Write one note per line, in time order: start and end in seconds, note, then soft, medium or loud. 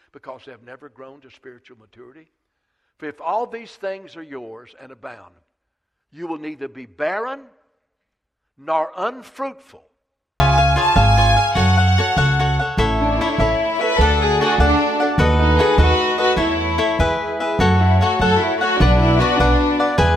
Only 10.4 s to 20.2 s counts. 10.40 10.75 C#2 medium
10.40 10.57 F4 medium
10.40 10.58 G#4 medium
10.40 10.57 C#5 medium
10.40 10.56 F5 medium
10.40 10.78 G#5 medium
10.58 10.76 G#4 soft
10.58 10.76 C#5 soft
10.58 10.76 F5 medium
10.76 10.95 F4 medium
10.76 10.95 G#4 medium
10.76 10.94 C#5 medium
10.76 10.95 F5 medium
10.76 10.96 A5 medium
10.96 11.35 G#1 medium
10.96 11.16 F4 medium
10.96 11.16 G#4 soft
10.96 11.17 C#5 medium
10.96 11.17 F5 medium
10.96 11.57 G#5 medium
11.17 11.36 F4 soft
11.17 11.37 G#4 medium
11.17 11.37 C#5 medium
11.17 11.35 F5 medium
11.36 11.56 G#4 soft
11.36 11.55 C#5 soft
11.36 11.56 F5 soft
11.55 11.95 F#2 medium
11.55 11.77 F#4 medium
11.55 11.78 A4 medium
11.55 11.78 C#5 medium
11.55 11.76 F#5 medium
11.55 12.55 F#5 medium
11.77 11.98 A4 soft
11.77 11.98 C#5 soft
11.77 11.97 F#5 soft
11.98 12.17 F#4 medium
11.98 12.17 A4 medium
11.98 12.16 C#5 medium
11.98 12.16 F#5 medium
12.17 12.57 C#2 medium
12.17 12.38 F#4 soft
12.17 12.39 A4 medium
12.17 12.39 C#5 medium
12.17 12.39 F#5 medium
12.39 12.59 F#4 soft
12.39 12.59 A4 soft
12.39 12.59 C#5 soft
12.39 12.58 F#5 medium
12.59 12.77 A4 soft
12.59 12.78 C#5 soft
12.59 12.79 F#5 soft
12.77 13.18 A1 medium
12.77 16.34 A3 medium
12.77 13.99 E4 medium
12.77 13.20 E4 medium
12.77 13.21 A4 medium
12.77 13.98 C#5 medium
12.77 13.20 C#5 medium
12.77 13.21 E5 medium
13.00 13.18 D4 medium
13.20 13.27 E4 medium
13.20 13.40 E4 medium
13.20 13.40 A4 medium
13.20 13.39 C#5 medium
13.20 13.38 E5 medium
13.28 13.34 D4 medium
13.32 13.80 E4 medium
13.38 13.53 A1 medium
13.38 13.81 E4 soft
13.38 13.83 A4 medium
13.38 13.81 C#5 soft
13.38 13.80 E5 soft
13.81 14.00 A4 soft
13.81 14.00 B4 loud
13.81 14.01 C#5 soft
13.81 14.00 E5 soft
13.98 14.38 D2 medium
13.98 14.40 D4 medium
13.98 15.17 F#4 medium
13.98 14.21 A4 medium
13.98 14.42 A4 medium
13.98 15.17 D5 medium
13.98 14.41 D5 medium
13.98 14.42 F#5 medium
14.22 14.41 G#4 medium
14.41 14.60 D4 medium
14.41 14.46 F#4 medium
14.41 14.50 G#4 medium
14.41 14.59 A4 medium
14.41 14.59 D5 medium
14.41 14.59 F#5 medium
14.50 14.60 F#4 medium
14.58 14.72 D2 medium
14.58 15.02 D4 medium
14.58 15.00 D4 soft
14.58 15.02 A4 medium
14.58 15.00 D5 medium
14.58 14.99 F#5 medium
15.00 15.18 A4 soft
15.00 15.19 D5 soft
15.00 15.19 F#5 soft
15.18 15.57 D#2 medium
15.18 16.37 D#4 medium
15.18 15.58 F#4 medium
15.18 15.58 A4 medium
15.18 15.59 B4 medium
15.18 16.37 B4 medium
15.18 15.59 D#5 medium
15.39 15.57 D#4 medium
15.59 15.78 F#4 medium
15.59 15.79 G#4 medium
15.59 15.78 A4 medium
15.59 15.78 B4 medium
15.59 15.77 D#5 medium
15.78 15.92 D#2 medium
15.78 16.19 F#4 medium
15.78 16.17 F#4 medium
15.78 16.18 A4 medium
15.78 16.18 B4 medium
15.78 16.17 D#5 medium
16.18 16.38 F#4 medium
16.18 16.36 A4 soft
16.18 16.37 B4 soft
16.18 16.37 D#5 soft
16.36 16.76 E2 medium
16.36 16.98 A3 medium
16.36 16.77 E4 medium
16.36 17.58 E4 medium
16.36 16.96 E4 medium
16.36 16.77 A4 medium
16.36 16.78 C#5 medium
16.36 16.98 C#5 medium
16.36 16.78 E5 medium
16.78 16.98 E4 medium
16.78 16.98 A4 medium
16.78 16.99 C#5 medium
16.78 16.99 E5 medium
16.98 17.13 E2 medium
16.98 17.59 G#3 soft
16.98 17.41 E4 medium
16.98 17.40 G#4 medium
16.98 17.59 B4 medium
16.98 17.39 B4 medium
16.98 17.39 E5 medium
17.40 17.60 G#4 soft
17.40 17.60 B4 soft
17.40 17.60 E5 soft
17.59 17.98 F#2 medium
17.59 18.79 A3 medium
17.59 19.96 F#4 medium
17.59 18.00 F#4 medium
17.59 18.01 A4 medium
17.59 18.79 C#5 medium
17.59 18.01 C#5 medium
17.59 18.02 F#5 medium
17.76 17.81 F#4 soft
17.81 18.01 E4 medium
18.01 18.20 F#4 medium
18.01 18.19 F#4 medium
18.01 18.20 A4 medium
18.01 18.20 C#5 medium
18.01 18.20 F#5 medium
18.19 18.34 F#2 medium
18.19 18.62 F#4 soft
18.19 18.40 A4 medium
18.19 18.61 A4 medium
18.19 18.61 C#5 medium
18.19 18.60 F#5 medium
18.41 18.61 E4 medium
18.59 18.78 F#4 medium
18.59 18.81 A4 soft
18.59 18.81 C#5 soft
18.59 18.80 F#5 soft
18.78 19.19 B1 loud
18.78 19.96 B3 medium
18.78 19.01 D4 medium
18.78 19.19 D4 medium
18.78 19.21 B4 medium
18.78 19.97 D5 medium
18.78 19.21 D5 medium
18.78 19.20 F#5 medium
19.00 19.18 E4 medium
19.19 19.39 D4 medium
19.19 19.39 F#4 medium
19.19 19.39 B4 medium
19.19 19.39 D5 medium
19.19 19.39 F#5 medium
19.38 19.53 B1 medium
19.38 19.84 D4 medium
19.38 19.80 D4 soft
19.38 19.81 B4 soft
19.38 19.78 D5 medium
19.38 19.79 F#5 medium
19.80 19.97 B4 soft
19.80 19.98 D5 soft
19.80 19.98 F#5 soft
19.98 20.16 E2 medium
19.98 20.16 G#3 medium
19.98 20.16 E4 medium
19.98 20.16 G#4 medium
19.98 20.16 B4 medium
19.98 20.16 E5 medium
19.98 20.16 G#5 medium